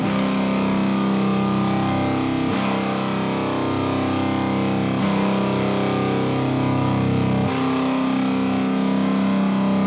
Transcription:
0.03 2.50 C2 medium
0.03 2.51 G2 loud
0.03 2.53 C3 loud
2.50 4.98 C2 medium
2.50 4.98 G2 loud
2.50 5.01 C3 loud
4.99 7.45 C2 loud
4.99 7.45 G2 loud
4.99 7.47 C3 loud
7.45 9.87 C2 medium
7.45 9.87 G2 loud
7.45 9.87 C3 loud

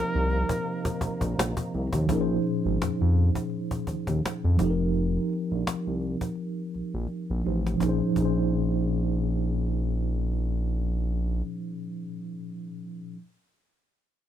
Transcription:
0.00 2.05 C3 medium
0.00 1.68 F3 medium
0.00 2.05 F3 medium
0.00 2.05 A#3 medium
0.00 1.69 C4 medium
0.00 1.69 D#4 medium
0.00 2.04 D#4 medium
0.00 1.70 G4 medium
0.00 1.39 A#4 loud
0.00 1.71 A#4 medium
0.15 0.44 C2 medium
0.30 cajon slap soft
0.49 cajon bass loud
0.63 cajon slap soft
0.85 cajon bass loud
1.01 1.10 A#1 medium
1.01 cajon bass medium
1.21 1.35 A#1 medium
1.21 cajon bass medium
1.21 cajon slap soft
1.38 1.54 A#1 loud
1.38 cajon slap loud
1.38 cajon slap medium
1.57 cajon bass medium
1.74 1.90 C2 medium
1.74 cajon slap soft
1.93 2.06 D#2 medium
1.93 cajon bass loud
2.07 2.39 A#1 loud
2.07 4.54 A#2 medium
2.07 4.54 F3 medium
2.07 4.55 C#4 medium
2.07 cajon bass loud
2.11 4.56 D#4 medium
2.11 4.57 G#4 medium
2.11 2.18 A#4 medium
2.21 4.61 C5 medium
2.43 cajon slap soft
2.47 cajon slap soft
2.64 2.78 G#1 medium
2.64 cajon slap soft
2.82 2.89 F2 soft
2.82 cajon slap medium
3.01 3.30 F2 medium
3.16 cajon slap soft
3.35 cajon bass medium
3.50 cajon slap soft
3.71 cajon bass medium
3.87 3.95 D#2 soft
3.87 cajon bass medium
4.07 4.21 D#2 medium
4.07 cajon bass medium
4.07 cajon slap soft
4.26 cajon slap loud
4.44 4.57 F2 medium
4.57 5.18 F1 loud
4.57 7.39 F3 medium
4.57 7.40 C4 medium
4.57 7.41 D#4 medium
4.57 cajon bass medium
4.62 7.42 G4 medium
4.62 4.68 A4 medium
4.71 7.46 A#4 medium
4.94 cajon slap soft
5.29 cajon slap soft
5.33 cajon slap soft
5.50 5.64 A#1 medium
5.50 cajon slap soft
5.67 5.75 C2 soft
5.67 cajon slap medium
5.87 6.16 C2 medium
6.01 cajon slap soft
6.21 cajon bass medium
6.35 cajon slap soft
6.74 6.82 A#1 soft
6.74 cajon slap soft
6.94 7.07 A#1 medium
7.07 cajon slap soft
7.30 7.43 A#1 medium
7.43 7.75 A1 medium
7.43 7.76 F3 soft
7.43 7.80 C4 soft
7.43 7.81 D#4 soft
7.43 7.81 G4 soft
7.43 7.81 C5 soft
7.43 cajon slap soft
7.67 cajon slap medium
7.74 7.98 A#2 medium
7.74 8.00 F3 medium
7.80 8.02 A#1 medium
7.80 8.01 C#4 medium
7.80 8.03 D#4 medium
7.80 cajon bass medium
7.80 cajon slap medium
7.86 8.04 G#4 medium
7.86 8.06 C5 medium
8.10 11.78 A#2 medium
8.10 11.81 F3 medium
8.16 11.42 A#1 medium
8.16 11.84 C#4 medium
8.16 11.87 D#4 medium
8.16 cajon bass medium
8.22 11.89 G#4 medium
8.22 11.92 C5 medium

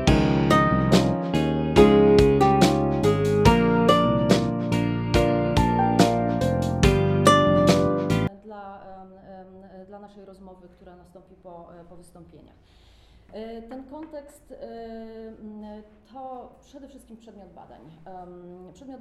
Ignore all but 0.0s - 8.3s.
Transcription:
0.07 0.67 C#2 medium
0.07 3.41 D#3 medium
0.07 1.38 F3 medium
0.07 1.34 C#4 medium
0.07 1.34 D#4 medium
0.07 1.32 G#4 medium
0.07 kick loud
0.07 crash medium
0.50 1.73 D#4 medium
0.50 1.81 D#5 loud
0.50 closed hi-hat medium
0.71 1.10 C2 medium
0.91 1.73 C#4 soft
0.91 1.74 D#4 soft
0.91 1.74 F4 medium
0.91 snare loud
0.91 closed hi-hat medium
1.34 1.73 D#2 medium
1.34 1.75 C#4 soft
1.34 1.76 D#4 soft
1.34 1.76 G#4 medium
1.34 closed hi-hat medium
1.76 2.99 C#2 loud
1.76 2.18 C#3 medium
1.76 2.19 F3 medium
1.76 2.36 G#3 medium
1.76 2.58 C#4 soft
1.76 2.19 C#4 medium
1.76 2.59 D#4 soft
1.76 2.18 D#4 medium
1.76 2.58 F4 medium
1.76 2.19 G#4 medium
1.76 2.40 G#4 medium
1.76 kick medium
1.76 closed hi-hat medium
2.18 3.46 C#4 soft
2.18 3.46 D#4 soft
2.18 kick medium
2.18 closed hi-hat medium
2.41 3.00 G3 medium
2.41 2.99 G4 medium
2.41 snare soft
2.61 3.43 C#4 medium
2.61 3.43 D#4 soft
2.61 3.43 F4 medium
2.61 snare loud
2.61 closed hi-hat loud
3.03 3.42 G#1 medium
3.03 3.43 G#3 medium
3.03 3.47 G#4 medium
3.03 closed hi-hat medium
3.25 closed hi-hat medium
3.45 4.08 A#1 medium
3.45 4.72 A#2 medium
3.45 5.14 D3 medium
3.45 4.74 F3 medium
3.45 6.79 A#3 medium
3.45 4.72 A#3 medium
3.45 3.85 A#3 medium
3.45 4.72 D4 medium
3.45 3.88 A#4 medium
3.45 4.71 A#4 medium
3.45 kick loud
3.45 closed hi-hat medium
3.88 5.53 D4 medium
3.88 5.53 D5 loud
3.88 closed hi-hat medium
4.08 4.48 C2 medium
4.29 5.11 F4 soft
4.29 5.12 A#4 soft
4.29 5.12 D5 medium
4.29 snare loud
4.29 closed hi-hat medium
4.72 5.52 A#1 medium
4.72 5.14 F3 soft
4.72 5.14 A#3 medium
4.72 5.14 D4 soft
4.72 5.14 A#4 medium
4.72 closed hi-hat medium
5.14 5.57 A#2 medium
5.14 5.57 D3 loud
5.14 5.57 F3 medium
5.14 5.57 A#3 medium
5.14 5.56 D4 medium
5.14 5.96 F4 medium
5.14 5.97 A#4 soft
5.14 5.55 A#4 medium
5.14 5.97 D5 medium
5.14 kick medium
5.14 closed hi-hat medium
5.57 6.37 A#1 medium
5.57 6.84 F3 soft
5.57 6.84 A#3 soft
5.57 6.84 D4 medium
5.57 6.83 A#4 soft
5.57 5.76 A5 medium
5.57 kick medium
5.57 closed hi-hat medium
5.79 5.98 G5 medium
5.99 6.81 F4 soft
5.99 6.81 A#4 soft
5.99 6.81 D5 medium
5.99 6.38 F5 medium
5.99 snare loud
5.99 closed hi-hat loud
6.41 6.84 F1 medium
6.41 6.80 C5 medium
6.41 closed hi-hat medium
6.62 closed hi-hat medium
6.83 7.43 G1 loud
6.83 8.10 G2 medium
6.83 8.10 D3 medium
6.83 8.11 F3 medium
6.83 8.27 G3 medium
6.83 8.10 B3 medium
6.83 8.10 F4 medium
6.83 8.09 G4 medium
6.83 kick loud
6.83 closed hi-hat medium
7.26 8.27 D4 medium
7.26 8.27 D5 loud
7.26 closed hi-hat medium
7.47 7.86 F1 medium
7.67 8.27 F4 soft
7.67 8.27 G4 soft
7.67 8.27 B4 medium
7.67 snare loud
7.67 closed hi-hat medium
8.10 8.27 A1 medium
8.10 8.27 F3 soft
8.10 8.27 B3 soft
8.10 8.27 F4 medium
8.10 8.27 G4 medium
8.10 closed hi-hat medium

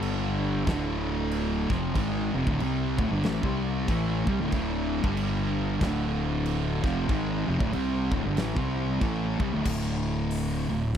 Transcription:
0.00 0.63 G1 loud
0.00 0.66 G2 medium
0.00 0.66 D3 loud
0.00 0.66 G3 loud
0.00 crash medium
0.67 1.66 D1 loud
0.67 1.68 D2 loud
0.67 1.69 A2 medium
0.67 1.69 D3 loud
0.67 kick loud
0.67 snare loud
0.67 crash medium
1.32 crash medium
1.70 1.94 F1 medium
1.70 1.95 F2 loud
1.70 1.95 C3 loud
1.70 1.96 F3 loud
1.70 kick loud
1.70 snare soft
1.95 2.32 G#1 medium
1.95 2.33 G#2 loud
1.95 2.34 D#3 loud
1.95 2.34 G#3 loud
1.95 kick loud
1.95 crash medium
2.34 2.46 F1 loud
2.34 2.47 F2 loud
2.34 2.47 C3 loud
2.47 2.59 D1 medium
2.47 2.60 D2 loud
2.47 2.60 A2 loud
2.47 kick loud
2.60 2.96 C2 medium
2.60 2.98 C3 loud
2.60 2.98 G3 loud
2.60 2.99 C4 loud
2.60 crash medium
2.99 3.10 D1 loud
2.99 3.11 D2 medium
2.99 3.11 A2 loud
2.99 kick loud
3.11 3.23 G1 loud
3.11 3.23 G2 medium
3.11 3.24 D3 loud
3.23 3.42 A1 loud
3.23 3.42 A2 loud
3.23 3.43 E3 loud
3.23 snare loud
3.23 crash medium
3.43 3.85 C2 loud
3.43 3.87 C3 loud
3.43 3.87 G3 loud
3.43 3.88 C4 loud
3.43 kick loud
3.88 4.24 A1 loud
3.88 4.26 A2 loud
3.88 4.26 E3 loud
3.88 4.27 A3 loud
3.88 kick loud
3.88 crash medium
4.27 4.39 C2 loud
4.27 4.39 C3 loud
4.27 4.40 G3 loud
4.27 kick loud
4.40 4.52 D1 loud
4.40 4.52 D2 loud
4.40 4.52 A2 loud
4.52 5.00 D1 medium
4.52 5.03 D2 medium
4.52 5.04 A2 loud
4.52 5.04 D3 loud
4.52 kick loud
4.52 crash medium
5.04 5.77 G1 loud
5.04 5.80 G2 loud
5.04 5.81 D3 loud
5.04 5.81 G3 medium
5.04 kick loud
5.17 crash medium
5.81 6.80 D1 loud
5.81 6.83 D2 loud
5.81 6.83 A2 loud
5.81 6.83 D3 loud
5.81 kick loud
5.81 snare loud
5.81 crash medium
6.46 crash medium
6.84 7.08 F1 medium
6.84 7.09 F2 loud
6.84 7.09 C3 loud
6.84 7.09 F3 loud
6.84 kick loud
6.84 snare soft
7.09 7.45 G#1 medium
7.09 7.47 G#2 medium
7.09 7.47 D#3 loud
7.09 7.48 G#3 loud
7.09 kick loud
7.09 crash medium
7.48 7.60 F1 loud
7.48 7.60 F2 medium
7.48 7.60 C3 loud
7.60 7.72 D1 medium
7.60 7.73 D2 loud
7.60 7.73 A2 loud
7.60 kick loud
7.73 8.10 C2 medium
7.73 8.11 C3 loud
7.73 8.11 G3 loud
7.73 8.12 C4 loud
7.73 crash medium
8.12 8.24 D1 medium
8.12 8.24 D2 medium
8.12 8.25 A2 loud
8.12 kick loud
8.25 8.38 G1 medium
8.25 8.36 G2 loud
8.25 8.37 D3 loud
8.37 8.56 A1 loud
8.37 8.56 A2 loud
8.37 8.56 E3 loud
8.37 snare loud
8.37 crash medium
8.57 8.99 C2 loud
8.57 9.00 C3 medium
8.57 9.01 G3 loud
8.57 9.02 C4 loud
8.57 kick loud
9.01 9.38 A1 loud
9.01 9.39 A2 loud
9.01 9.39 E3 loud
9.01 9.40 A3 loud
9.01 kick loud
9.01 crash medium
9.40 9.53 C2 loud
9.40 9.53 C3 medium
9.40 9.53 G3 loud
9.40 kick loud
9.53 9.66 D1 loud
9.53 9.65 D2 medium
9.53 9.65 A2 loud
9.65 10.66 D1 medium
9.65 10.68 D2 medium
9.65 10.68 A2 loud
9.65 10.69 D3 loud
9.65 kick loud
9.65 crash loud
10.31 open hi-hat medium
10.69 10.94 D1 medium
10.69 10.90 D2 medium
10.69 10.91 A2 medium

